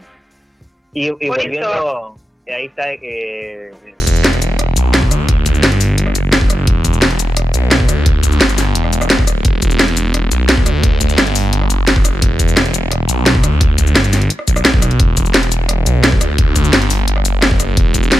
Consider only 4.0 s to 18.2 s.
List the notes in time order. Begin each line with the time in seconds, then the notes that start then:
Already playing: E1
4.07 kick, closed hi-hat, cabasa
4.16 cabasa
4.24 snare, closed hi-hat
4.33 closed hi-hat
4.42 closed hi-hat, cabasa
4.59 cross-stick, closed hi-hat
4.77 B1, closed hi-hat, cabasa
4.94 snare, closed hi-hat
5.02 kick
5.11 D2, cross-stick, closed hi-hat, cabasa
5.29 kick, closed hi-hat
5.46 kick, closed hi-hat, cabasa
5.55 cabasa
5.63 G1, snare, closed hi-hat
5.72 closed hi-hat
5.81 open hi-hat, cabasa
5.98 G1, closed hi-hat
6.07 cross-stick
6.15 F#1, closed hi-hat, cabasa
6.33 snare, closed hi-hat
6.41 kick
6.50 cross-stick, closed hi-hat, cabasa
6.67 E1, kick, closed hi-hat
6.85 kick, closed hi-hat, cabasa
6.93 cabasa
7.02 snare, closed hi-hat
7.11 closed hi-hat
7.19 closed hi-hat, cabasa
7.37 cross-stick, closed hi-hat
7.54 B1, closed hi-hat, cabasa
7.71 snare, closed hi-hat
7.80 kick
7.89 D2, cross-stick, closed hi-hat, cabasa
8.06 kick, closed hi-hat
8.23 kick, closed hi-hat, cabasa
8.32 cabasa
8.41 G1, snare, closed hi-hat
8.49 closed hi-hat, cabasa
8.58 snare, open hi-hat, cabasa
8.75 E1, closed hi-hat
8.84 cross-stick
8.93 closed hi-hat, cabasa
9.01 cross-stick, cabasa
9.10 snare, closed hi-hat
9.19 kick
9.23 D#1
9.27 cross-stick, closed hi-hat, cabasa
9.45 E1, kick, closed hi-hat
9.62 kick, closed hi-hat, cabasa
9.71 cabasa
9.79 snare, closed hi-hat
9.88 closed hi-hat
9.97 closed hi-hat, cabasa
10.14 cross-stick, closed hi-hat
10.31 B1, closed hi-hat, cabasa
10.49 snare, closed hi-hat
10.57 kick
10.66 D2, cross-stick, closed hi-hat, cabasa
10.83 kick, closed hi-hat
11.01 kick, closed hi-hat, cabasa
11.09 cabasa
11.18 G1, snare, closed hi-hat
11.27 closed hi-hat
11.35 open hi-hat, cabasa
11.53 G1, closed hi-hat
11.61 cross-stick
11.70 F#1, closed hi-hat, cabasa
11.87 snare, closed hi-hat
11.96 kick
12.05 cross-stick, closed hi-hat, cabasa
12.22 E1, kick, closed hi-hat
12.39 kick, closed hi-hat, cabasa
12.48 cabasa
12.57 snare, closed hi-hat
12.66 closed hi-hat
12.74 closed hi-hat, cabasa
12.92 cross-stick, closed hi-hat
13.09 B1, closed hi-hat, cabasa
13.26 snare, closed hi-hat
13.35 kick
13.43 D2, cross-stick, closed hi-hat, cabasa
13.61 kick, closed hi-hat
13.78 kick, closed hi-hat, cabasa
13.87 cabasa
13.96 G1, snare, closed hi-hat
14.04 closed hi-hat, cabasa
14.13 snare, open hi-hat, cabasa
14.22 closed hi-hat
14.30 closed hi-hat
14.39 cross-stick
14.48 B1, kick, closed hi-hat, cabasa
14.56 cross-stick, cabasa
14.65 snare, closed hi-hat
14.74 kick
14.82 cross-stick, closed hi-hat, cabasa
14.91 closed hi-hat
15.00 E1, kick, closed hi-hat
15.17 kick, closed hi-hat, cabasa
15.26 cabasa
15.34 snare, closed hi-hat
15.43 closed hi-hat
15.52 closed hi-hat, cabasa
15.69 cross-stick, closed hi-hat
15.86 B1, closed hi-hat, cabasa
16.04 snare, closed hi-hat
16.12 kick
16.21 D2, cross-stick, closed hi-hat, cabasa
16.38 kick, closed hi-hat
16.56 kick, closed hi-hat, cabasa
16.64 cabasa
16.73 G1, snare, closed hi-hat
16.82 closed hi-hat
16.90 open hi-hat, cabasa
17.08 G1, closed hi-hat
17.16 cross-stick
17.25 F#1, closed hi-hat, cabasa
17.42 snare, closed hi-hat
17.51 kick
17.60 cross-stick, closed hi-hat, cabasa
17.77 E1, kick, closed hi-hat
17.94 kick, closed hi-hat, cabasa
18.03 cabasa
18.12 snare, closed hi-hat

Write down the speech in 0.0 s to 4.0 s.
Y, volviendo, ahí está eh,